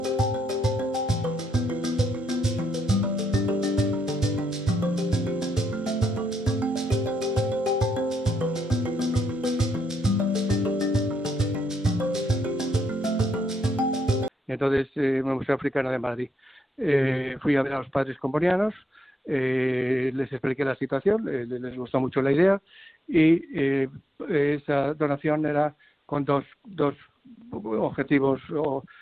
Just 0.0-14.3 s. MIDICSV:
0, 0, Header, 1, 4, 480
1, 0, Start_track
1, 0, Tempo, 298805
1, 1751, Time_signature, 12, 3, 24, 8
1, 22939, End_track
2, 0, Start_track
2, 0, Title_t, "Kalimba"
2, 0, Program_c, 0, 108
2, 0, Note_on_c, 0, 72, 80
2, 0, Note_on_c, 0, 79, 67
2, 311, Note_off_c, 0, 72, 0
2, 318, Note_on_c, 0, 81, 65
2, 549, Note_off_c, 0, 79, 0
2, 551, Note_on_c, 0, 72, 80
2, 1014, Note_off_c, 0, 81, 0
2, 1031, Note_off_c, 0, 72, 0
2, 1033, Note_on_c, 0, 81, 68
2, 1279, Note_on_c, 0, 72, 78
2, 1752, Note_off_c, 0, 81, 0
2, 1755, Note_off_c, 0, 72, 0
2, 1997, Note_on_c, 0, 71, 70
2, 2001, Note_on_c, 0, 52, 81
2, 2477, Note_off_c, 0, 52, 0
2, 2480, Note_on_c, 0, 64, 62
2, 2707, Note_off_c, 0, 64, 0
2, 2709, Note_off_c, 0, 71, 0
2, 2726, Note_on_c, 0, 64, 89
2, 2728, Note_on_c, 0, 71, 70
2, 3195, Note_on_c, 0, 72, 65
2, 3199, Note_off_c, 0, 64, 0
2, 3440, Note_off_c, 0, 71, 0
2, 3447, Note_on_c, 0, 64, 82
2, 3914, Note_off_c, 0, 72, 0
2, 3920, Note_off_c, 0, 64, 0
2, 3933, Note_on_c, 0, 72, 65
2, 4168, Note_on_c, 0, 64, 85
2, 4641, Note_off_c, 0, 64, 0
2, 4643, Note_off_c, 0, 72, 0
2, 4868, Note_on_c, 0, 55, 92
2, 4872, Note_on_c, 0, 74, 72
2, 5350, Note_off_c, 0, 55, 0
2, 5360, Note_on_c, 0, 67, 67
2, 5575, Note_off_c, 0, 67, 0
2, 5575, Note_off_c, 0, 74, 0
2, 5595, Note_on_c, 0, 67, 90
2, 5595, Note_on_c, 0, 74, 67
2, 6046, Note_off_c, 0, 74, 0
2, 6065, Note_on_c, 0, 74, 70
2, 6074, Note_off_c, 0, 67, 0
2, 6313, Note_on_c, 0, 50, 79
2, 6549, Note_off_c, 0, 74, 0
2, 6793, Note_off_c, 0, 50, 0
2, 6800, Note_on_c, 0, 71, 71
2, 7031, Note_on_c, 0, 62, 82
2, 7480, Note_off_c, 0, 62, 0
2, 7499, Note_on_c, 0, 62, 60
2, 7516, Note_off_c, 0, 71, 0
2, 7747, Note_on_c, 0, 53, 86
2, 7753, Note_on_c, 0, 72, 75
2, 7986, Note_off_c, 0, 62, 0
2, 8230, Note_off_c, 0, 53, 0
2, 8238, Note_on_c, 0, 65, 64
2, 8440, Note_off_c, 0, 65, 0
2, 8442, Note_off_c, 0, 72, 0
2, 8460, Note_on_c, 0, 65, 86
2, 8462, Note_on_c, 0, 72, 74
2, 8936, Note_off_c, 0, 72, 0
2, 8946, Note_off_c, 0, 65, 0
2, 8955, Note_on_c, 0, 72, 74
2, 9199, Note_on_c, 0, 57, 84
2, 9433, Note_off_c, 0, 72, 0
2, 9675, Note_off_c, 0, 57, 0
2, 9683, Note_on_c, 0, 77, 76
2, 9914, Note_on_c, 0, 69, 84
2, 10380, Note_off_c, 0, 69, 0
2, 10397, Note_off_c, 0, 77, 0
2, 10399, Note_on_c, 0, 69, 68
2, 10632, Note_on_c, 0, 60, 85
2, 10635, Note_on_c, 0, 79, 80
2, 10875, Note_off_c, 0, 69, 0
2, 11112, Note_off_c, 0, 60, 0
2, 11117, Note_on_c, 0, 72, 75
2, 11333, Note_off_c, 0, 79, 0
2, 11338, Note_off_c, 0, 72, 0
2, 11353, Note_on_c, 0, 79, 69
2, 11358, Note_on_c, 0, 72, 91
2, 11816, Note_off_c, 0, 79, 0
2, 11835, Note_off_c, 0, 72, 0
2, 11835, Note_on_c, 0, 79, 73
2, 12075, Note_on_c, 0, 72, 90
2, 12553, Note_off_c, 0, 72, 0
2, 12553, Note_off_c, 0, 79, 0
2, 12553, Note_on_c, 0, 81, 70
2, 12794, Note_on_c, 0, 72, 90
2, 13248, Note_off_c, 0, 72, 0
2, 13267, Note_on_c, 0, 72, 65
2, 13272, Note_off_c, 0, 81, 0
2, 13505, Note_on_c, 0, 52, 92
2, 13511, Note_on_c, 0, 71, 75
2, 13750, Note_off_c, 0, 72, 0
2, 13981, Note_on_c, 0, 64, 68
2, 13988, Note_off_c, 0, 52, 0
2, 14202, Note_off_c, 0, 71, 0
2, 14206, Note_off_c, 0, 64, 0
2, 14222, Note_on_c, 0, 71, 70
2, 14226, Note_on_c, 0, 64, 88
2, 14686, Note_off_c, 0, 71, 0
2, 14705, Note_on_c, 0, 71, 69
2, 14709, Note_off_c, 0, 64, 0
2, 14929, Note_on_c, 0, 64, 81
2, 15420, Note_on_c, 0, 72, 68
2, 15421, Note_off_c, 0, 64, 0
2, 15429, Note_off_c, 0, 71, 0
2, 15661, Note_on_c, 0, 64, 83
2, 16109, Note_off_c, 0, 64, 0
2, 16129, Note_on_c, 0, 64, 62
2, 16146, Note_off_c, 0, 72, 0
2, 16376, Note_on_c, 0, 55, 83
2, 16377, Note_on_c, 0, 74, 70
2, 16621, Note_off_c, 0, 64, 0
2, 16854, Note_on_c, 0, 67, 63
2, 16864, Note_off_c, 0, 55, 0
2, 17090, Note_off_c, 0, 74, 0
2, 17091, Note_off_c, 0, 67, 0
2, 17109, Note_on_c, 0, 74, 74
2, 17110, Note_on_c, 0, 67, 79
2, 17573, Note_off_c, 0, 74, 0
2, 17592, Note_off_c, 0, 67, 0
2, 17592, Note_on_c, 0, 74, 69
2, 17840, Note_on_c, 0, 50, 79
2, 18073, Note_off_c, 0, 74, 0
2, 18317, Note_off_c, 0, 50, 0
2, 18327, Note_on_c, 0, 71, 74
2, 18552, Note_on_c, 0, 62, 84
2, 19013, Note_off_c, 0, 62, 0
2, 19032, Note_on_c, 0, 62, 67
2, 19040, Note_off_c, 0, 71, 0
2, 19282, Note_on_c, 0, 72, 74
2, 19284, Note_on_c, 0, 53, 83
2, 19513, Note_off_c, 0, 62, 0
2, 19758, Note_on_c, 0, 65, 69
2, 19759, Note_off_c, 0, 53, 0
2, 19970, Note_off_c, 0, 72, 0
2, 19972, Note_off_c, 0, 65, 0
2, 19990, Note_on_c, 0, 72, 69
2, 19991, Note_on_c, 0, 65, 86
2, 20449, Note_off_c, 0, 72, 0
2, 20468, Note_on_c, 0, 72, 72
2, 20472, Note_off_c, 0, 65, 0
2, 20710, Note_on_c, 0, 57, 80
2, 20951, Note_off_c, 0, 72, 0
2, 21191, Note_off_c, 0, 57, 0
2, 21195, Note_on_c, 0, 77, 76
2, 21425, Note_on_c, 0, 69, 86
2, 21895, Note_off_c, 0, 69, 0
2, 21914, Note_off_c, 0, 77, 0
2, 21914, Note_on_c, 0, 69, 66
2, 22146, Note_on_c, 0, 79, 77
2, 22148, Note_on_c, 0, 60, 86
2, 22393, Note_off_c, 0, 69, 0
2, 22630, Note_off_c, 0, 60, 0
2, 22630, Note_on_c, 0, 72, 69
2, 22838, Note_off_c, 0, 79, 0
2, 22843, Note_off_c, 0, 72, 0
2, 22858, Note_on_c, 0, 79, 66
2, 22863, Note_on_c, 0, 72, 90
2, 22939, Note_off_c, 0, 72, 0
2, 22939, Note_off_c, 0, 79, 0
2, 22939, End_track
3, 0, Start_track
3, 0, Title_t, "Kalimba"
3, 0, Program_c, 1, 108
3, 0, Note_on_c, 1, 74, 60
3, 78, Note_on_c, 1, 72, 65
3, 82, Note_on_c, 1, 67, 89
3, 302, Note_on_c, 1, 79, 73
3, 543, Note_off_c, 1, 74, 0
3, 556, Note_off_c, 1, 67, 0
3, 790, Note_on_c, 1, 67, 86
3, 793, Note_on_c, 1, 74, 73
3, 794, Note_off_c, 1, 72, 0
3, 1027, Note_off_c, 1, 79, 0
3, 1027, Note_on_c, 1, 72, 64
3, 1270, Note_off_c, 1, 67, 0
3, 1273, Note_on_c, 1, 60, 80
3, 1512, Note_off_c, 1, 74, 0
3, 1515, Note_on_c, 1, 79, 65
3, 1745, Note_on_c, 1, 52, 85
3, 1749, Note_off_c, 1, 72, 0
3, 1752, Note_off_c, 1, 60, 0
3, 1993, Note_off_c, 1, 79, 0
3, 1994, Note_on_c, 1, 71, 69
3, 2229, Note_off_c, 1, 52, 0
3, 2233, Note_on_c, 1, 64, 59
3, 2473, Note_on_c, 1, 59, 81
3, 2713, Note_off_c, 1, 71, 0
3, 2722, Note_on_c, 1, 65, 59
3, 2933, Note_off_c, 1, 64, 0
3, 2934, Note_off_c, 1, 59, 0
3, 2952, Note_on_c, 1, 64, 72
3, 2953, Note_on_c, 1, 59, 78
3, 3197, Note_on_c, 1, 71, 66
3, 3433, Note_off_c, 1, 59, 0
3, 3437, Note_off_c, 1, 65, 0
3, 3672, Note_off_c, 1, 64, 0
3, 3676, Note_on_c, 1, 59, 86
3, 3677, Note_on_c, 1, 65, 71
3, 3915, Note_off_c, 1, 71, 0
3, 4153, Note_on_c, 1, 52, 81
3, 4154, Note_off_c, 1, 59, 0
3, 4395, Note_off_c, 1, 65, 0
3, 4405, Note_on_c, 1, 71, 62
3, 4633, Note_off_c, 1, 52, 0
3, 4649, Note_on_c, 1, 55, 90
3, 4879, Note_off_c, 1, 71, 0
3, 5121, Note_off_c, 1, 55, 0
3, 5125, Note_on_c, 1, 69, 58
3, 5361, Note_on_c, 1, 62, 85
3, 5582, Note_off_c, 1, 69, 0
3, 5602, Note_on_c, 1, 69, 69
3, 5815, Note_off_c, 1, 62, 0
3, 5834, Note_on_c, 1, 62, 85
3, 6056, Note_off_c, 1, 62, 0
3, 6075, Note_on_c, 1, 62, 75
3, 6317, Note_off_c, 1, 69, 0
3, 6558, Note_on_c, 1, 69, 74
3, 6560, Note_on_c, 1, 50, 84
3, 6773, Note_off_c, 1, 62, 0
3, 6792, Note_on_c, 1, 62, 72
3, 7026, Note_off_c, 1, 50, 0
3, 7045, Note_on_c, 1, 50, 78
3, 7275, Note_off_c, 1, 69, 0
3, 7512, Note_off_c, 1, 62, 0
3, 7519, Note_off_c, 1, 50, 0
3, 7527, Note_on_c, 1, 53, 90
3, 7749, Note_on_c, 1, 72, 68
3, 7999, Note_off_c, 1, 53, 0
3, 8005, Note_on_c, 1, 67, 65
3, 8234, Note_on_c, 1, 60, 89
3, 8442, Note_off_c, 1, 67, 0
3, 8462, Note_on_c, 1, 67, 63
3, 8470, Note_off_c, 1, 72, 0
3, 8689, Note_off_c, 1, 60, 0
3, 8708, Note_on_c, 1, 60, 84
3, 8942, Note_on_c, 1, 69, 71
3, 8950, Note_off_c, 1, 60, 0
3, 9187, Note_off_c, 1, 67, 0
3, 9416, Note_on_c, 1, 57, 83
3, 9420, Note_on_c, 1, 76, 71
3, 9653, Note_off_c, 1, 69, 0
3, 9672, Note_on_c, 1, 69, 72
3, 9881, Note_off_c, 1, 57, 0
3, 9901, Note_on_c, 1, 57, 84
3, 10146, Note_off_c, 1, 76, 0
3, 10382, Note_on_c, 1, 60, 94
3, 10386, Note_off_c, 1, 57, 0
3, 10392, Note_off_c, 1, 69, 0
3, 10853, Note_on_c, 1, 74, 64
3, 10867, Note_off_c, 1, 60, 0
3, 11089, Note_on_c, 1, 67, 88
3, 11319, Note_off_c, 1, 74, 0
3, 11338, Note_on_c, 1, 74, 69
3, 11571, Note_off_c, 1, 67, 0
3, 11591, Note_on_c, 1, 67, 82
3, 11828, Note_on_c, 1, 72, 76
3, 12065, Note_off_c, 1, 74, 0
3, 12071, Note_off_c, 1, 67, 0
3, 12306, Note_on_c, 1, 67, 92
3, 12310, Note_on_c, 1, 79, 70
3, 12528, Note_off_c, 1, 72, 0
3, 12548, Note_on_c, 1, 72, 74
3, 12789, Note_off_c, 1, 67, 0
3, 12795, Note_on_c, 1, 60, 82
3, 13031, Note_off_c, 1, 79, 0
3, 13269, Note_on_c, 1, 52, 89
3, 13270, Note_off_c, 1, 72, 0
3, 13273, Note_off_c, 1, 60, 0
3, 13512, Note_on_c, 1, 71, 74
3, 13749, Note_on_c, 1, 65, 65
3, 13750, Note_off_c, 1, 52, 0
3, 13977, Note_on_c, 1, 59, 86
3, 14207, Note_off_c, 1, 65, 0
3, 14226, Note_on_c, 1, 65, 71
3, 14232, Note_off_c, 1, 71, 0
3, 14427, Note_off_c, 1, 59, 0
3, 14446, Note_on_c, 1, 59, 86
3, 14679, Note_on_c, 1, 64, 72
3, 14939, Note_off_c, 1, 59, 0
3, 14949, Note_off_c, 1, 65, 0
3, 15157, Note_on_c, 1, 71, 73
3, 15161, Note_on_c, 1, 59, 78
3, 15387, Note_off_c, 1, 64, 0
3, 15406, Note_on_c, 1, 64, 69
3, 15651, Note_on_c, 1, 52, 77
3, 15657, Note_off_c, 1, 59, 0
3, 15895, Note_off_c, 1, 71, 0
3, 16139, Note_off_c, 1, 64, 0
3, 16142, Note_off_c, 1, 52, 0
3, 16147, Note_on_c, 1, 55, 87
3, 16385, Note_on_c, 1, 74, 72
3, 16629, Note_on_c, 1, 69, 68
3, 16630, Note_off_c, 1, 55, 0
3, 16867, Note_on_c, 1, 62, 89
3, 17092, Note_off_c, 1, 69, 0
3, 17109, Note_off_c, 1, 74, 0
3, 17111, Note_on_c, 1, 69, 66
3, 17350, Note_off_c, 1, 62, 0
3, 17366, Note_on_c, 1, 62, 84
3, 17568, Note_off_c, 1, 62, 0
3, 17587, Note_on_c, 1, 62, 67
3, 17832, Note_off_c, 1, 69, 0
3, 18069, Note_on_c, 1, 69, 74
3, 18071, Note_on_c, 1, 50, 90
3, 18287, Note_off_c, 1, 62, 0
3, 18306, Note_on_c, 1, 62, 68
3, 18527, Note_off_c, 1, 50, 0
3, 18546, Note_on_c, 1, 50, 78
3, 18791, Note_off_c, 1, 69, 0
3, 19030, Note_off_c, 1, 50, 0
3, 19030, Note_off_c, 1, 62, 0
3, 19051, Note_on_c, 1, 53, 94
3, 19276, Note_on_c, 1, 72, 74
3, 19518, Note_on_c, 1, 67, 60
3, 19522, Note_off_c, 1, 53, 0
3, 19758, Note_on_c, 1, 60, 83
3, 19978, Note_off_c, 1, 67, 0
3, 19995, Note_off_c, 1, 72, 0
3, 19997, Note_on_c, 1, 67, 63
3, 20215, Note_off_c, 1, 60, 0
3, 20234, Note_on_c, 1, 60, 91
3, 20474, Note_off_c, 1, 60, 0
3, 20477, Note_on_c, 1, 69, 78
3, 20715, Note_off_c, 1, 67, 0
3, 20948, Note_on_c, 1, 76, 80
3, 20949, Note_on_c, 1, 57, 89
3, 21182, Note_off_c, 1, 69, 0
3, 21201, Note_on_c, 1, 69, 78
3, 21406, Note_off_c, 1, 57, 0
3, 21425, Note_on_c, 1, 57, 84
3, 21671, Note_off_c, 1, 76, 0
3, 21907, Note_on_c, 1, 60, 88
3, 21909, Note_off_c, 1, 57, 0
3, 21917, Note_off_c, 1, 69, 0
3, 22146, Note_on_c, 1, 79, 76
3, 22383, Note_on_c, 1, 74, 65
3, 22390, Note_off_c, 1, 60, 0
3, 22625, Note_on_c, 1, 67, 90
3, 22829, Note_off_c, 1, 74, 0
3, 22848, Note_on_c, 1, 74, 61
3, 22869, Note_off_c, 1, 79, 0
3, 22939, Note_off_c, 1, 67, 0
3, 22939, Note_off_c, 1, 74, 0
3, 22939, End_track
4, 0, Start_track
4, 0, Title_t, "Shekere"
4, 61, Note_on_c, 9, 82, 60
4, 222, Note_off_c, 9, 82, 0
4, 308, Note_on_c, 9, 82, 83
4, 469, Note_off_c, 9, 82, 0
4, 794, Note_on_c, 9, 82, 62
4, 954, Note_off_c, 9, 82, 0
4, 1027, Note_on_c, 9, 82, 81
4, 1188, Note_off_c, 9, 82, 0
4, 1515, Note_on_c, 9, 82, 57
4, 1675, Note_off_c, 9, 82, 0
4, 1754, Note_on_c, 9, 82, 87
4, 1914, Note_off_c, 9, 82, 0
4, 2229, Note_on_c, 9, 82, 59
4, 2389, Note_off_c, 9, 82, 0
4, 2474, Note_on_c, 9, 82, 73
4, 2635, Note_off_c, 9, 82, 0
4, 2958, Note_on_c, 9, 82, 64
4, 3118, Note_off_c, 9, 82, 0
4, 3192, Note_on_c, 9, 82, 83
4, 3353, Note_off_c, 9, 82, 0
4, 3680, Note_on_c, 9, 82, 62
4, 3841, Note_off_c, 9, 82, 0
4, 3919, Note_on_c, 9, 82, 86
4, 4079, Note_off_c, 9, 82, 0
4, 4398, Note_on_c, 9, 82, 59
4, 4559, Note_off_c, 9, 82, 0
4, 4639, Note_on_c, 9, 82, 89
4, 4800, Note_off_c, 9, 82, 0
4, 5110, Note_on_c, 9, 82, 60
4, 5270, Note_off_c, 9, 82, 0
4, 5353, Note_on_c, 9, 82, 76
4, 5514, Note_off_c, 9, 82, 0
4, 5829, Note_on_c, 9, 82, 60
4, 5989, Note_off_c, 9, 82, 0
4, 6070, Note_on_c, 9, 82, 74
4, 6231, Note_off_c, 9, 82, 0
4, 6549, Note_on_c, 9, 82, 52
4, 6709, Note_off_c, 9, 82, 0
4, 6783, Note_on_c, 9, 82, 77
4, 6944, Note_off_c, 9, 82, 0
4, 7264, Note_on_c, 9, 82, 47
4, 7424, Note_off_c, 9, 82, 0
4, 7500, Note_on_c, 9, 82, 70
4, 7661, Note_off_c, 9, 82, 0
4, 7985, Note_on_c, 9, 82, 51
4, 8146, Note_off_c, 9, 82, 0
4, 8232, Note_on_c, 9, 82, 76
4, 8393, Note_off_c, 9, 82, 0
4, 8704, Note_on_c, 9, 82, 60
4, 8864, Note_off_c, 9, 82, 0
4, 8947, Note_on_c, 9, 82, 81
4, 9107, Note_off_c, 9, 82, 0
4, 9428, Note_on_c, 9, 82, 61
4, 9589, Note_off_c, 9, 82, 0
4, 9664, Note_on_c, 9, 82, 81
4, 9824, Note_off_c, 9, 82, 0
4, 10147, Note_on_c, 9, 82, 50
4, 10308, Note_off_c, 9, 82, 0
4, 10387, Note_on_c, 9, 82, 73
4, 10548, Note_off_c, 9, 82, 0
4, 10870, Note_on_c, 9, 82, 57
4, 11031, Note_off_c, 9, 82, 0
4, 11107, Note_on_c, 9, 82, 79
4, 11268, Note_off_c, 9, 82, 0
4, 11590, Note_on_c, 9, 82, 60
4, 11751, Note_off_c, 9, 82, 0
4, 11835, Note_on_c, 9, 82, 74
4, 11996, Note_off_c, 9, 82, 0
4, 12314, Note_on_c, 9, 82, 55
4, 12474, Note_off_c, 9, 82, 0
4, 12547, Note_on_c, 9, 82, 77
4, 12708, Note_off_c, 9, 82, 0
4, 13026, Note_on_c, 9, 82, 47
4, 13187, Note_off_c, 9, 82, 0
4, 13267, Note_on_c, 9, 82, 69
4, 13428, Note_off_c, 9, 82, 0
4, 13747, Note_on_c, 9, 82, 57
4, 13908, Note_off_c, 9, 82, 0
4, 13991, Note_on_c, 9, 82, 67
4, 14152, Note_off_c, 9, 82, 0
4, 14472, Note_on_c, 9, 82, 56
4, 14633, Note_off_c, 9, 82, 0
4, 14710, Note_on_c, 9, 82, 74
4, 14870, Note_off_c, 9, 82, 0
4, 15180, Note_on_c, 9, 82, 63
4, 15341, Note_off_c, 9, 82, 0
4, 15422, Note_on_c, 9, 82, 84
4, 15583, Note_off_c, 9, 82, 0
4, 15904, Note_on_c, 9, 82, 57
4, 16064, Note_off_c, 9, 82, 0
4, 16133, Note_on_c, 9, 82, 85
4, 16294, Note_off_c, 9, 82, 0
4, 16627, Note_on_c, 9, 82, 52
4, 16788, Note_off_c, 9, 82, 0
4, 16871, Note_on_c, 9, 82, 71
4, 17032, Note_off_c, 9, 82, 0
4, 17352, Note_on_c, 9, 82, 59
4, 17512, Note_off_c, 9, 82, 0
4, 17582, Note_on_c, 9, 82, 80
4, 17743, Note_off_c, 9, 82, 0
4, 18076, Note_on_c, 9, 82, 63
4, 18236, Note_off_c, 9, 82, 0
4, 18305, Note_on_c, 9, 82, 80
4, 18466, Note_off_c, 9, 82, 0
4, 18803, Note_on_c, 9, 82, 59
4, 18964, Note_off_c, 9, 82, 0
4, 19030, Note_on_c, 9, 82, 83
4, 19191, Note_off_c, 9, 82, 0
4, 19508, Note_on_c, 9, 82, 58
4, 19669, Note_off_c, 9, 82, 0
4, 19749, Note_on_c, 9, 82, 81
4, 19910, Note_off_c, 9, 82, 0
4, 20232, Note_on_c, 9, 82, 61
4, 20393, Note_off_c, 9, 82, 0
4, 20463, Note_on_c, 9, 82, 79
4, 20623, Note_off_c, 9, 82, 0
4, 20952, Note_on_c, 9, 82, 60
4, 21112, Note_off_c, 9, 82, 0
4, 21197, Note_on_c, 9, 82, 76
4, 21357, Note_off_c, 9, 82, 0
4, 21671, Note_on_c, 9, 82, 55
4, 21832, Note_off_c, 9, 82, 0
4, 21908, Note_on_c, 9, 82, 72
4, 22068, Note_off_c, 9, 82, 0
4, 22386, Note_on_c, 9, 82, 56
4, 22547, Note_off_c, 9, 82, 0
4, 22623, Note_on_c, 9, 82, 80
4, 22783, Note_off_c, 9, 82, 0
4, 22939, End_track
0, 0, End_of_file